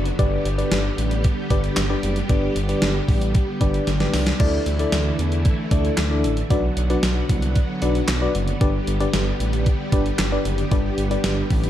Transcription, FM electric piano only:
0.19 D4 G4 B4 D5
0.58 D4 G4 B4 D5
1.51 D4 G4 B4 D5
1.90 D4 G4 B4 D5
2.29 D4 G4 B4 D5
2.69 D4 G4 B4 D5
3.61 D4 G4 B4 D5
4.00 D4 G4 B4 D5
4.40 D4 E4 A4 D5
4.79 D4 E4 A4 D5
5.71 D4 E4 A4 D5
6.11 D4 E4 A4 D5
6.50 D4 F#4 B4 D5
6.90 D4 F#4 B4 D5
7.82 D4 F#4 B4 D5
8.22 D4 F#4 B4 D5
8.61 D4 G4 B4 D5
9.00 D4 G4 B4 D5
9.93 D4 G4 B4 D5
10.32 D4 G4 B4 D5
10.72 D4 G4 B4 D5
11.11 D4 G4 B4 D5

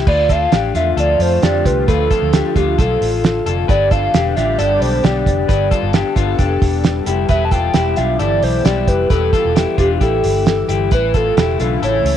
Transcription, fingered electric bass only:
0.07 D2
0.52 A1
0.74 E2
0.97 D2
1.19 F2
1.42 F2
1.65 C2
1.88 D2
2.22 D2
2.56 D2
2.79 B1
3.01 A1
3.46 F1
3.69 G1
4.14 E1
4.36 A1
4.59 G1
4.81 B1
5.04 B1
5.26 F1
5.49 G1
5.83 G1
6.16 G1
6.39 F1
6.62 E1
7.07 F1
7.29 E1
7.75 E1
7.97 B1
8.19 G1
8.42 B1
8.65 B1
8.87 F1
9.10 E1
9.45 E1
9.78 E1
10.01 A1
10.24 G1
10.69 G1
10.92 A1
11.37 E1
11.59 B1
11.82 A1
12.04 C#2

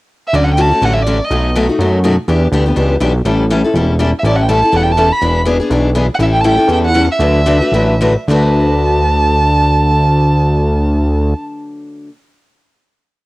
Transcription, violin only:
0.27 E5
0.35 D5
0.44 F#5
0.53 G5
0.61 A5
0.85 F#5
0.93 E5
1.02 D5
1.24 D#5
4.19 E5
4.27 D5
4.36 F#5
4.42 G5
4.51 A5
4.76 F#5
4.83 G5
4.91 A5
5.12 B5
6.15 F#5
6.23 E5
6.32 G5
6.40 A5
6.48 G5
6.73 G5
6.86 F#5
7.11 E5
8.30 A5

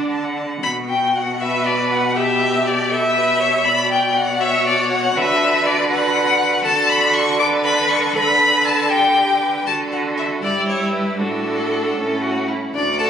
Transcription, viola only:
Already playing: D4
0.63 F#4
2.15 G4
3.66 F#4
6.65 F#4
7.40 B4
8.15 A4
8.90 G4
9.67 F#4
10.42 E4
11.19 D4
11.96 C#4
12.74 F#4

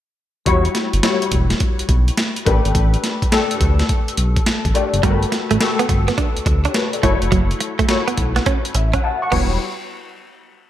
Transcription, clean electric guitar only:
5.03 G3
5.32 muted clean electric guitar stroke
5.51 A3
5.79 B3
5.89 muted clean electric guitar stroke
6.08 B3
6.18 D4
6.47 muted clean electric guitar stroke
6.65 D4
7.03 A3
7.32 F#3
7.61 muted clean electric guitar stroke
7.79 A3
8.08 B3
8.18 muted clean electric guitar stroke
8.36 B3
8.46 C#4
8.75 muted clean electric guitar stroke
8.94 C#4
9.32 B3

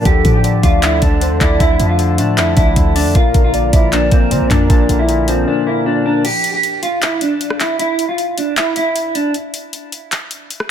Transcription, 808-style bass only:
0.05 D2
0.25 A2
0.63 D2
1.02 D2
1.31 E2
1.41 D2
1.60 D2
1.80 F2
2.18 A2
2.38 F2
2.57 C2
2.76 D2
3.05 F2
3.15 A#1
3.34 A#1
3.73 A#1
4.12 A#1
4.31 D3
4.41 A#1
4.51 F2
4.70 A#1
4.89 A#1

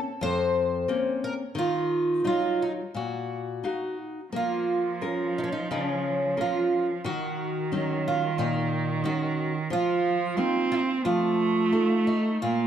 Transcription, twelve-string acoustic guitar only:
0.23 C5
1.24 A#4
1.59 F4
2.27 F4
2.62 D#4
2.97 F#4
4.36 F4
5.38 D#4
5.44 C#4
5.52 D#4
5.72 C#4
6.41 F4
7.06 F#4
8.08 F4
8.39 D#4
9.05 F#4
9.73 F4
10.72 D#4
11.05 F4
12.07 D#4
12.42 F4

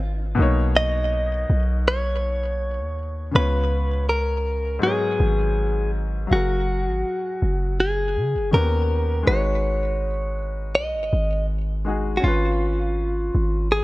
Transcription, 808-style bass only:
Already playing: G#1
0.39 B1
1.50 B1
2.79 D#2
3.35 C#2
5.20 G#1
6.31 F#1
6.87 G#1
7.42 F#1
8.16 C#3
8.35 F#1
8.53 D#2
9.27 G#1
10.75 B1
10.94 G#1
11.13 G#1
12.24 G#1
13.35 G#1

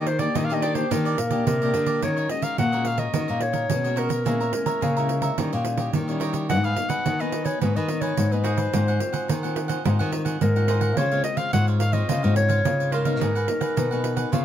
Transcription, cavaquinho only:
0.06 muted cavaquinho stroke
0.19 G4 D5 D#5
0.34 D4 G4 D5 D#5
0.49 G4 D5 D#5
0.62 D4 G4 D5 D#5
0.91 D4 G4 D5 D#5
1.05 G4 D5 D#5
1.18 muted cavaquinho stroke
1.30 G4 D5 D#5
1.62 G4 D5 D#5
1.74 D4 G4 D5 D#5
1.86 G4 D5 D#5
2.02 F#4 A#4 C#5 D#5
2.17 A#4 C#5 D#5
2.29 muted cavaquinho stroke
2.42 A#4 C#5 D#5
2.58 F#4 A#4 C#5 D#5
2.72 A#4 C#5 D#5
2.97 A#4 C#5 D#5
3.13 F#4 A#4 C#5 D#5
3.28 A#4 C#5 D#5
3.40 muted cavaquinho stroke
3.53 A#4 C#5 D#5
3.84 A#4 C#5 D#5
3.96 F#4 A#4 C#5 D#5
4.09 A#4 C#5 D#5
4.25 G#4 C#5 E5 A#5
4.40 C#5 E5 A#5
4.53 muted cavaquinho stroke
4.66 C#5 E5 A#5
4.81 G#4 C#5 E5 A#5
4.97 C#5 E5 A#5
5.22 C#5 E5 A#5
5.38 D#4 G4 C#5 D#5
5.53 G4 C#5 D#5
5.65 muted cavaquinho stroke
5.78 G4 C#5 D#5
6.08 G4 C#5 D#5
6.20 D#4 G4 C#5 D#5
6.33 G4 C#5 D#5
6.49 F#4 G#4 B4 D#5
6.63 G#4 B4 D#5
6.76 muted cavaquinho stroke
6.89 G#4 B4 D#5
7.05 F#4 G#4 B4 D#5
7.19 G#4 B4 D#5
7.45 G#4 B4 D#5
7.61 F#4 G#4 B4 D#5
7.76 G#4 B4 D#5
7.89 muted cavaquinho stroke
8.01 G#4 B4 D#5
8.32 G#4 B4 D#5
8.44 F#4 G#4 B4 D#5
8.57 G#4 B4 D#5
8.73 D#4 G#4 C5 F#5
8.88 G#4 C5 F#5
9.00 muted cavaquinho stroke
9.13 G#4 C5 F#5
9.28 D#4 G#4 C5 F#5
9.43 G#4 C5 F#5
9.68 G#4 C5 F#5
9.84 D#4 G#4 C5 F#5
9.99 G#4 C5 F#5
10.12 muted cavaquinho stroke
10.25 G#4 C5 F#5
10.56 G#4 C5 F#5
10.68 D#4 G#4 C5 F#5
10.81 G#4 C5 F#5
10.97 F4 C5 C#5 F5
11.12 C5 C#5 F5
11.24 muted cavaquinho stroke
11.37 C5 C#5 F5
11.53 F4 C5 C#5 F5
11.67 C5 C#5 F5
11.92 C5 C#5 F5
12.09 F4 C5 C#5 F5
12.23 C5 C#5 F5
12.36 muted cavaquinho stroke
12.49 C5 C#5 F5
12.80 C5 C#5 F5
12.92 F4 C5 C#5 F5
13.05 C5 C#5 F5
13.21 D#4 G#4 B4 F#5
13.35 G#4 B4 F#5
13.48 muted cavaquinho stroke
13.61 G#4 B4 F#5
13.76 D#4 G#4 B4 F#5
13.91 G#4 B4 F#5
14.16 G#4 B4 F#5
14.32 F4 B4 C#5 F5

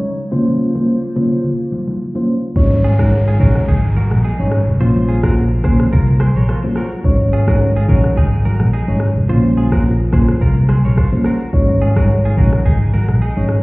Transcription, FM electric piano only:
Already playing: G#3 C#4 D#4 C#5
0.31 A#3 C#4 F4 C5
0.75 A#3 C#4 F4 C5
1.16 A#3 C#4 F4 C5
2.15 A#3 C#4 F4 C5
2.56 G#3 C#4 D#4 C#5
2.99 G#3 C#4 D#4 C#5
3.40 G#3 C#4 D#4 C#5
4.39 G#3 C#4 D#4 C#5
4.80 A#3 C#4 F4 C5
5.23 A#3 C#4 F4 C5
5.64 A#3 C#4 F4 C5
6.64 A#3 C#4 F4 C5
7.04 G#3 C#4 D#4 C#5
7.48 G#3 C#4 D#4 C#5
7.88 G#3 C#4 D#4 C#5
8.88 G#3 C#4 D#4 C#5
9.29 A#3 C#4 F4 C5
9.72 A#3 C#4 F4 C5
10.13 A#3 C#4 F4 C5
11.12 A#3 C#4 F4 C5
11.53 G#3 C#4 D#4 C#5
11.96 G#3 C#4 D#4 C#5
12.37 G#3 C#4 D#4 C#5
13.37 G#3 C#4 D#4 C#5

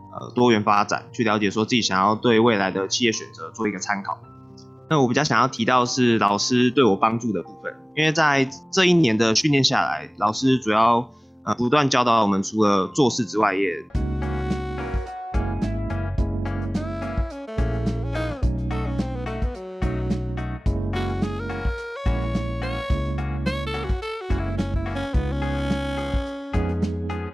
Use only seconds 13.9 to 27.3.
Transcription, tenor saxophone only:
13.96 F#4
16.76 E4
17.32 C#4
17.47 A3
18.04 C#4
18.15 D#4
18.71 A4
18.86 C#4
19.00 C4
19.16 B3
19.26 A3
19.43 B3
19.56 F#3
19.84 F#3
20.95 F#4
21.23 G#4
21.40 A#4
21.96 C#5
22.63 C#5
23.46 C#5
23.67 A4
23.84 F#4
24.02 A4
24.21 F#4
24.39 E4
24.57 C#4
24.76 E4
24.95 C#4
25.14 B3
25.32 C#4

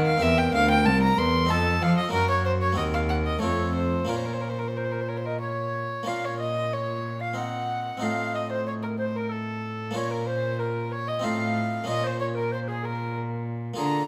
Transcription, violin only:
0.06 F5
0.22 E5
0.38 G5
0.55 F5
0.71 G5
0.85 A5
1.03 A#5
1.18 C6
1.50 A5
1.82 F5
1.98 D#5
2.13 A#4
2.30 C#5
2.45 C5
2.62 C#5
2.77 D#5
2.94 F5
3.09 F#5
3.27 D#5
3.42 C#5
3.75 C5
4.08 A#4
4.16 C5
4.25 A#4
4.33 C5
4.41 A#4
4.49 C5
4.59 A#4
4.68 C5
4.77 A#4
4.85 C5
4.91 A#4
5.01 C5
5.08 A#4
5.16 C5
5.25 A#4
5.41 C#5
6.08 F5
6.24 C#5
6.40 D#5
6.73 C#5
7.22 F5
7.38 F#5
8.03 F5
8.35 D#5
8.52 C5
8.67 C#5
8.82 A#4
8.98 C5
9.16 A#4
9.31 A4
9.96 C#5
10.12 A#4
10.26 C5
10.59 A#4
10.92 C#5
11.08 D#5
11.24 F5
11.88 D#5
12.07 C5
12.20 C#5
12.38 A#4
12.53 C5
12.69 G#4
12.85 A#4
13.78 A#5

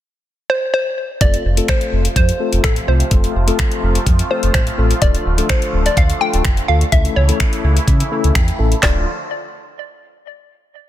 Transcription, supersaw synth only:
1.21 C3 F3 A3 F4
5.02 D3
6.93 C#3 E3 E4
8.83 D3 F3 A3 F4

